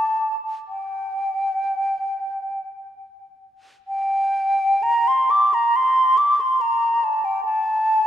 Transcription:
0.00 0.36 A5 medium
0.69 2.66 G5 medium
3.88 4.84 G5 medium
4.83 5.09 A#5 medium
5.08 5.32 C6 medium
5.30 5.55 D6 medium
5.54 5.77 A#5 medium
5.76 6.19 C6 medium
6.18 6.42 D6 medium
6.41 6.63 C6 medium
6.61 7.05 A#5 medium
7.04 7.26 A5 medium
7.25 7.44 G5 medium
7.45 8.07 A5 medium

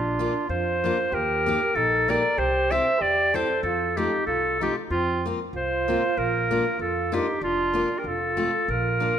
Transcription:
0.00 0.27 A#1 medium
0.00 0.44 D4 medium
0.00 0.46 F4 medium
0.19 0.32 A#3 medium
0.19 0.32 D4 soft
0.19 0.33 F4 medium
0.48 0.90 F2 medium
0.48 1.14 F4 medium
0.48 1.15 C5 medium
0.84 0.96 A#3 medium
0.84 0.97 D4 soft
0.84 0.97 F4 medium
1.12 1.53 D#2 medium
1.12 1.78 G4 medium
1.12 1.77 A#4 loud
1.46 1.59 A#3 medium
1.46 1.60 D#4 medium
1.46 1.60 G4 medium
1.75 2.16 A#1 medium
1.75 2.10 D#4 medium
1.75 2.11 A4 medium
2.08 2.22 A#3 medium
2.08 2.22 D#4 soft
2.08 2.22 G4 medium
2.08 2.40 A#4 medium
2.08 2.40 D5 medium
2.38 2.79 C2 medium
2.38 2.74 G4 medium
2.38 2.72 C5 medium
2.71 2.84 C4 medium
2.71 2.84 E4 medium
2.71 2.85 G4 medium
2.71 3.02 C5 medium
2.71 3.03 E5 medium
3.00 3.42 E2 medium
3.00 3.36 G4 medium
3.00 3.37 D5 medium
3.34 3.47 C4 medium
3.34 3.47 E4 soft
3.34 3.48 G4 medium
3.34 3.63 A4 medium
3.34 3.62 C5 medium
3.63 4.04 F2 medium
3.63 3.99 F4 medium
3.63 3.99 A4 medium
3.97 4.10 A3 medium
3.97 4.11 C4 medium
3.97 4.27 D#4 medium
3.97 4.11 F4 medium
3.97 4.26 G4 medium
4.26 4.68 C2 medium
4.26 4.59 F4 medium
4.26 4.59 A4 medium
4.60 4.74 A3 medium
4.60 4.75 C4 soft
4.60 4.74 D#4 medium
4.60 4.75 F4 medium
4.60 4.75 G4 medium
4.90 5.32 F2 medium
4.90 5.27 C4 medium
4.90 5.27 F4 medium
5.26 5.38 A#3 medium
5.26 5.38 C4 soft
5.26 5.39 F4 medium
5.53 5.94 C2 medium
5.53 6.17 F4 medium
5.53 6.19 C5 medium
5.88 6.01 A#3 medium
5.88 6.02 C4 medium
5.88 6.02 F4 medium
6.17 6.58 A#1 medium
6.17 6.79 F4 medium
6.17 6.80 A#4 medium
6.51 6.64 A#3 medium
6.51 6.64 D4 soft
6.51 6.64 F4 medium
6.79 7.20 F2 medium
6.79 7.15 F4 medium
6.79 7.16 A4 medium
7.12 7.25 A#3 medium
7.12 7.26 D4 medium
7.12 7.41 D#4 medium
7.12 7.26 F4 medium
7.12 7.42 G4 medium
7.41 7.82 F1 medium
7.41 8.00 D4 medium
7.41 8.00 F4 loud
7.74 7.87 A#3 medium
7.74 7.88 D4 soft
7.74 7.88 F4 medium
7.98 8.08 G4 soft
7.98 8.09 A#4 medium
8.04 8.45 F1 medium
8.04 8.70 F4 medium
8.04 8.71 A4 medium
8.37 8.51 A3 medium
8.37 8.51 C4 soft
8.37 8.51 F4 medium
8.68 9.09 A#1 medium
8.68 9.19 F4 medium
8.68 9.19 A#4 medium
9.00 9.14 A#3 medium
9.00 9.14 D4 soft
9.00 9.14 F4 medium

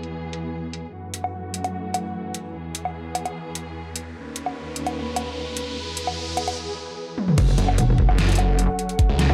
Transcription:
0.00 0.92 E2 medium
0.00 0.92 E3 medium
0.00 0.92 B3 medium
0.00 0.92 G#4 medium
0.00 closed hi-hat soft
0.33 closed hi-hat medium
0.73 closed hi-hat medium
0.94 2.53 F#2 medium
0.94 4.13 E3 medium
0.94 2.53 A3 medium
0.94 2.53 F#4 medium
0.94 riser medium
1.14 closed hi-hat medium
1.24 low woodblock medium
1.54 closed hi-hat medium
1.64 closed hi-hat soft
1.64 low woodblock medium
1.94 closed hi-hat medium
1.94 low woodblock medium
2.35 closed hi-hat medium
2.55 4.14 E2 medium
2.55 4.14 B3 medium
2.55 4.14 G#4 medium
2.75 closed hi-hat medium
2.85 low woodblock medium
3.15 closed hi-hat medium
3.15 low woodblock medium
3.26 closed hi-hat soft
3.26 low woodblock medium
3.55 closed hi-hat medium
3.96 closed hi-hat medium
4.16 5.75 D#2 medium
4.16 5.75 D#3 medium
4.16 5.75 C#4 medium
4.16 7.35 B4 medium
4.36 closed hi-hat medium
4.46 low woodblock soft
4.76 closed hi-hat medium
4.87 closed hi-hat soft
4.87 low woodblock medium
5.16 closed hi-hat medium
5.16 low woodblock medium
5.57 closed hi-hat medium
5.77 7.36 E2 medium
5.77 7.36 E3 medium
5.77 7.36 G#4 medium
5.97 closed hi-hat medium
6.07 low woodblock medium
6.37 closed hi-hat medium
6.37 low woodblock medium
6.48 closed hi-hat soft
6.48 low woodblock medium
7.18 high tom medium
7.28 mid tom medium
7.38 7.56 F#1 loud
7.38 9.33 F#3 medium
7.38 9.33 C#4 medium
7.38 9.33 A4 medium
7.38 9.33 F#5 medium
7.38 kick loud
7.38 closed hi-hat medium
7.38 crash loud
7.38 impact medium
7.58 7.77 F#1 loud
7.58 closed hi-hat medium
7.68 low woodblock medium
7.78 8.07 E1 loud
7.78 closed hi-hat medium
7.98 kick medium
8.09 8.67 F#1 loud
8.09 low woodblock medium
8.18 snare loud
8.18 closed hi-hat medium
8.29 closed hi-hat medium
8.32 closed hi-hat medium
8.35 closed hi-hat medium
8.39 closed hi-hat medium
8.39 low woodblock medium
8.59 closed hi-hat medium
8.79 closed hi-hat medium
8.89 closed hi-hat soft
8.99 kick loud
8.99 closed hi-hat medium
9.09 9.28 C#2 loud
9.19 snare medium
9.19 closed hi-hat medium
9.30 9.33 C#2 loud
9.30 low woodblock medium

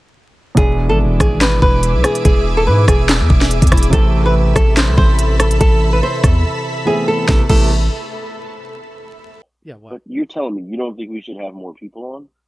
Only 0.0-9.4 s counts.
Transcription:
0.55 0.91 E1 loud
0.55 3.88 B2 medium
0.55 3.88 E3 medium
0.55 3.89 G#3 medium
0.55 3.90 D4 medium
0.55 3.90 G#4 medium
0.55 0.87 G#4 medium
0.55 3.90 E5 medium
0.55 3.90 D6 medium
0.55 kick loud
0.55 closed hi-hat loud
0.60 3.90 E4 medium
0.89 1.06 G#1 loud
0.89 0.98 A4 medium
1.05 1.19 E1 loud
1.20 1.60 G#1 loud
1.20 1.38 G#4 medium
1.20 kick medium
1.20 cross-stick medium
1.20 closed hi-hat medium
1.41 1.59 B4 medium
1.41 snare loud
1.41 clap loud
1.41 closed hi-hat medium
1.62 1.96 E1 loud
1.62 2.01 B4 medium
1.62 kick medium
1.83 closed hi-hat medium
1.94 2.04 B1 loud
2.04 2.22 G#4 loud
2.04 cross-stick loud
2.04 closed hi-hat loud
2.15 closed hi-hat soft
2.25 2.68 E1 loud
2.25 2.55 G#4 loud
2.25 kick loud
2.25 closed hi-hat medium
2.57 2.65 A4 medium
2.67 2.87 G#2 loud
2.67 2.85 B4 medium
2.88 3.22 E1 loud
2.88 3.68 G#4 medium
2.88 kick medium
2.88 cross-stick medium
2.88 closed hi-hat medium
3.09 snare loud
3.09 clap medium
3.09 closed hi-hat medium
3.20 3.29 E2 loud
3.30 3.61 E1 loud
3.30 kick medium
3.41 snare medium
3.51 closed hi-hat medium
3.62 3.72 E2 loud
3.62 kick medium
3.62 closed hi-hat medium
3.67 closed hi-hat medium
3.72 3.92 E1 loud
3.72 3.90 E4 medium
3.72 kick loud
3.72 cross-stick loud
3.72 closed hi-hat medium
3.77 closed hi-hat medium
3.83 closed hi-hat medium
3.90 4.53 A1 loud
3.90 6.81 C3 medium
3.90 6.82 E3 medium
3.90 6.82 A3 medium
3.90 6.83 C4 medium
3.90 4.23 A4 loud
3.90 7.25 A4 medium
3.90 7.25 E5 medium
3.90 7.25 B5 medium
3.90 kick loud
3.90 closed hi-hat loud
3.95 6.84 E4 medium
4.26 4.34 B4 medium
4.56 4.89 A1 loud
4.56 4.74 A4 medium
4.56 kick medium
4.56 cross-stick medium
4.56 closed hi-hat loud
4.77 4.95 C5 medium
4.77 snare loud
4.77 clap medium
4.77 closed hi-hat medium
4.88 4.97 C2 loud
4.97 5.58 A1 loud
4.97 5.37 C5 medium
4.97 kick medium
5.19 closed hi-hat medium
5.40 5.58 A4 medium
5.40 cross-stick loud
5.40 closed hi-hat loud
5.51 closed hi-hat medium
5.61 6.01 A1 loud
5.61 5.91 A4 loud
5.61 kick loud
5.61 closed hi-hat medium
5.93 6.01 B4 medium
6.03 6.21 C5 medium
6.23 6.44 E2 loud
6.23 6.83 A4 medium
6.23 kick medium
6.23 cross-stick medium
6.23 closed hi-hat medium
6.85 7.28 E3 soft
6.85 7.27 A3 soft
6.85 7.27 B3 medium
6.85 7.29 C4 soft
6.85 7.27 E4 medium
6.85 7.04 G#4 medium
7.08 7.26 A4 medium
7.29 7.41 A1 loud
7.29 7.41 C3 medium
7.29 7.41 A3 medium
7.29 7.41 B3 medium
7.29 7.41 E4 loud
7.29 7.41 A4 medium
7.29 kick loud
7.29 snare medium
7.50 7.89 A1 loud
7.50 7.69 C3 medium
7.50 7.69 A3 medium
7.50 7.69 B3 medium
7.50 7.69 E4 loud
7.50 7.69 A4 medium
7.50 kick loud
7.50 crash medium

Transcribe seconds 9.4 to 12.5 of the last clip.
yeah. What? but you're telling me you don't think we should have more people on?